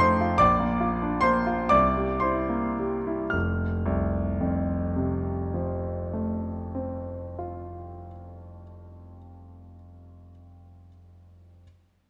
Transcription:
grand piano
Already playing: F2 D#4 F4 D5 D6
0.00 A3 C5 C6
0.21 F4
0.38 A#1 D5 D6
0.60 A#3
0.81 F4
1.02 D4
1.21 A#3 C5 C6
1.47 F4
1.69 C2 D5 D6
1.97 G3
2.20 E4 C5 C6
2.49 A#3
2.79 G3
3.07 E4
3.30 F1 F6
3.86 C2
4.41 F2
4.96 C3
5.54 F3
6.13 A3
6.75 C4
7.39 F4

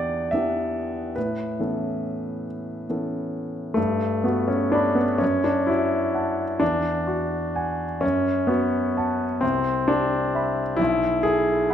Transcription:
grand piano
Already playing: E2 E3 B3 D4 G4 D5 F#5 G5
0.31 E3 B3 D4 G4 E5
1.16 A2 B4
1.59 E3 B3 C#4 A4
2.89 E3 B3 C#4 A4
3.74 G2 A3
4.24 B3 F#4
4.48 C#4
4.72 D4 D5 B5
4.95 B3
5.18 F#2 C#4
5.44 D4
5.67 E4 F#4
6.14 F#5 A5
6.60 E2 D4
7.07 F#4
7.56 F#5 G#5
8.01 F#2 C#4
8.47 B3 F#4
8.97 F#5 A5
9.41 C2 C4
9.88 D4 G4
10.35 E5 B5
10.76 B1 E4
11.23 G#4 A4
11.70 F#5

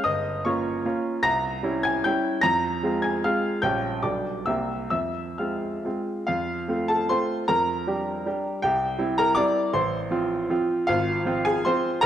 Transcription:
grand piano
0.04 G1 D#5 D#6
0.45 A#3 C#4 F4 C#5 C#6
0.85 A#3 C#4 F4
1.23 C2 A#5 A#6
1.63 G3 C#4 E4
1.83 G#5 G#6
2.04 G3 C#4 E4 G5 G6
2.41 F2 A#5 A#6
2.83 G#3 C4 F4
3.02 G#5 G#6
3.24 G#3 C4 F4 F5 F6
3.62 A#1 G3 C#4 G4 G5 G6
4.03 B1 G3 D4 G4 D5 D6
4.46 C2 A#3 C4 G4 E5 E6
4.90 F2 E5 E6
5.38 G#3 C4 F4 F5 F6
5.85 G#3 C4 F4
6.27 F2 F4 F5
6.68 A3 C4 F4
6.88 A4 A5
7.09 A3 C4 F4 C5 C6
7.48 F2 A#4 A#5
7.87 G3 D4 G4
8.26 G3 D4 G4
8.62 C2 G4 G5
8.98 G3 C4 E4
9.18 A#4 A#5
9.35 G3 C4 E4 D5 D6
9.73 A1 C5 C6
10.11 F3 C4 F4
10.50 F3 C4 F4
10.87 G#1 F4 F5
11.25 F3 C4 F4
11.45 G#4 G#5
11.65 F3 C4 F4 C5 C6
12.01 A#4 A#5

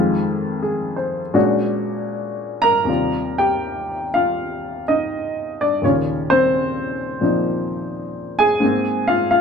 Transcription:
upright piano
Already playing: F2 D#3 G#3 F4
0.62 G#4
0.96 C5
1.34 A#2 G#3 C#4 D4 F#4
2.62 A#4 A#5
2.85 D#2 C3 G3
2.89 F4
3.38 G4 G5
4.14 F4 F5
4.88 D#4 D#5
5.61 D4 D5
5.81 D#2 A#2 C#3 D#3 C#4 F4 C#5
6.30 C4 C5
7.21 A#2 F3 A#3 C4 D#4
8.39 G#4 G#5
8.60 G#2 G#3 A#3
8.65 C4
9.08 F4 F5
9.31 F4 F5

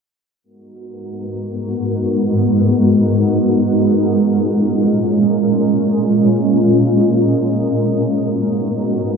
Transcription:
ambient pad
0.44 G#2 G#3 B3 F#4 A#4
4.13 A#2 C#4 F4
7.82 G#2 B3 F#4

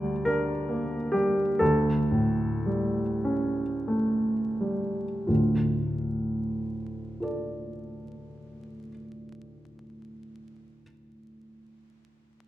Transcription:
grand piano
Already playing: D2 D3 G3 D5
0.25 D4 A#4
0.69 A#3
1.12 G3 G4
1.59 D2 A4
2.11 A2
2.66 G3
3.24 C#4
3.88 A3
4.60 G3
5.27 D2 A2 F4
7.20 F4 A4 D5

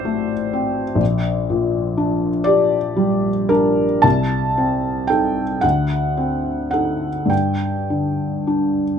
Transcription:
felt piano
Already playing: A1 A2 C4 F#4 C5 D5 E5
0.05 A3
0.53 C4
0.95 A#1
1.50 A#2
1.97 D4
2.44 G4 D5
2.96 G3
3.49 D4 A#4
4.02 C2 A5
4.58 C4
5.07 D#4 A4 G5
5.61 D2 F#5
6.17 C4
6.71 D#4 A4 F#5
7.26 G2
7.30 G5
7.90 D3
8.47 D4

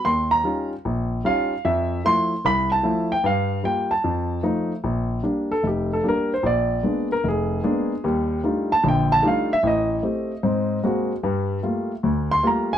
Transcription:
grand piano
0.05 D#2 C6
0.31 A#5
0.44 G3 C#4 D#4 F4
0.85 A#1
1.24 G3 C#4 D#4 F4 F5
1.65 F2 E5
2.05 F3 A3 E4 C6
2.45 C2 B5
2.72 A5
2.83 F3 A3 E4
3.12 G5
3.24 G2 F5
3.63 G3 A#3 F4 G5
3.91 A5
4.04 F2
4.43 F3 A3 D#4
4.84 A#1
5.23 G3 A#3 D4
5.51 A4
5.63 F1 G4
5.93 A4
6.03 G3 A#3 D4
6.08 A#4
6.34 C5
6.43 A#1 D5
6.83 G#3 A#3 B3 D4
7.12 A#4
7.24 F1
7.28 G#4
7.63 G#3 A#3 B3 D4
8.04 D#2 G3
8.43 G3 A3 D4 D#4 F4
8.72 A5
8.83 A#1 D3
8.88 G5
9.12 A5
9.22 G3 A3 D4 D#4 F4
9.27 F5
9.53 E5
9.63 A1
9.67 D#5
10.03 A3 C4 G4
10.43 G#2 C4
10.84 G#3 A#3 C4 F#4
11.23 G2 G3
11.63 G3 A3 A#3 F4
12.03 D2
12.31 C6
12.43 G3 A3 A#3 F4 A#5
12.73 G#5

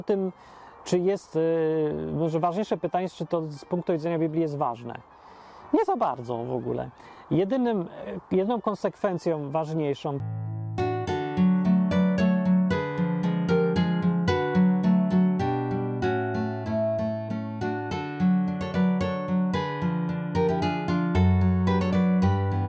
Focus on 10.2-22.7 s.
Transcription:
nylon-string guitar
Already playing: A2 E3 C#4 E4 A4
10.78 D4 F#4
11.07 D3 F#4 A4
11.37 F#3
11.65 F#3 A3
11.91 F#3 B4 D5
12.18 F#3 A3 A4 C#5
12.45 F#3
12.70 D3 G#4 B4
12.98 F3
13.23 F3 G#3
13.49 F3 G4 A#4
13.76 F3 G#3 F4 G#4
14.02 F3
14.28 D3 F#4 B4
14.55 F#3
14.83 F#3 A3
15.10 F#3 F#4 A4
15.39 B2 D4 G4
15.71 G3
16.02 A2 C#4 F#4
16.35 A3
16.66 A3 C#4 E4
16.99 A3
17.30 A3 C#4
17.61 A3 D4 F#4
17.91 D3 F#4 A4
18.20 F#3
18.48 D4
18.61 A4 C#5
18.74 F#3 B4 D5
19.01 D4 A4 C#5
19.28 F#3
19.53 D3 G#4 B4
19.82 F3
20.09 D4
20.35 F3 G4 A#4
20.49 E4 G4
20.62 D4 F4 G#4
20.88 F3 D4 F4
21.15 F#2 F#4 A4
21.41 F#3
21.67 D4 G4 B4
21.81 A4 C#5
21.92 F#3 B4 D5
22.22 G2 G4 B4
22.51 E3 B3

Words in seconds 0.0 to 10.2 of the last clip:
tym czy jest, y, może ważniejsze pytanie jest, czy to z punktu widzenia Biblii jest ważne? Nie za bardzo w ogóle. Jedynym, y, jedną konsekwencją ważniejszą